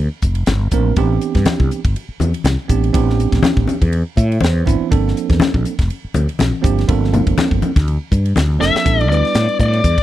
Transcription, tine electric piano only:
0.72 F3 A#3 C4 D4 A#4
0.96 E3 B3 C4 D4 G4
2.68 E3 B3 C4 D4 G4
2.93 E3 B3 C4 D4 G4
4.17 E5
4.41 C5
4.65 E3 B3 C4 D4 E4
4.89 F3 A#3 C4 D4 A4
6.61 F3 A#3 C4 D4 G4
6.88 F3 A#3 C4 D4 A4
8.59 F3 A#3 C4 D4 A4
8.84 G3 B3 D4 E4 A4
9.10 G3 B3 D4 E4 B4

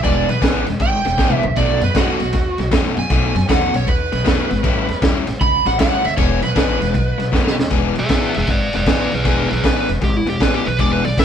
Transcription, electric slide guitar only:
0.04 D5
0.29 B4
0.82 G5
1.35 E5
1.57 D5
1.84 B4
1.98 F#4
2.99 G#5
3.50 F#5
3.76 C#5
3.88 B4
5.41 B5
5.67 F#5
5.81 F#5
6.05 E5
6.17 C#5
6.44 B4

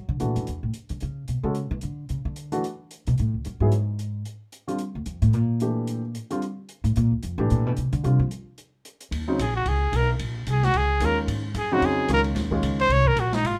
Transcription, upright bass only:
0.09 D3
0.21 A#2
0.36 F#2
0.48 E2
0.63 A2
0.90 D3
1.02 C#3
1.29 B2
1.43 C#3
1.71 E3
1.83 D3
2.10 C#3
2.25 D3
3.07 B2
3.19 A2
3.34 C#2
3.46 F#2
3.60 G#2
4.95 D2
5.06 F2
5.22 A2
5.34 A#2
6.84 A2
6.97 A#2
7.11 D2
7.23 F2
7.38 A2
7.51 A#2
7.66 B2
7.78 C3
7.93 D3
8.04 C3
8.20 F3
9.11 D#2
9.38 A#1
9.66 C#2
9.92 B1
10.20 A#1
10.47 C2
10.74 C#2
11.00 D#2
11.27 G#2
11.54 F#2
11.81 F2
12.09 C#2
12.35 D#2
12.62 C#2
12.89 C2
13.15 A#1
13.44 G#1

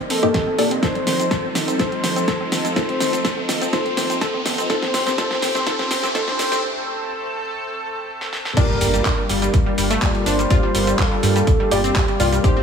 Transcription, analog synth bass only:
0.10 G1
0.58 C2
1.07 F1
1.55 F1
2.04 F1
2.52 F1
3.00 F1
3.49 F2
3.97 F1
4.46 F1
4.94 A1
5.42 A1
5.91 A1
6.39 A1
8.81 G1
9.29 G1
9.78 G1
10.26 G1
10.75 G1
11.23 G2
11.71 G1
12.20 C2

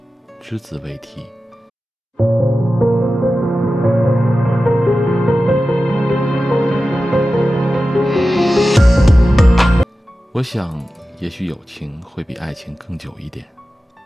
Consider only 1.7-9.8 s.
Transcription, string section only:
2.19 A#2 C#3 F3 C5
5.48 C#3 G#3 F4
8.77 A#3 F4 C5

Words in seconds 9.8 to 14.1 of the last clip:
我想，也许友情会比爱情更久一点。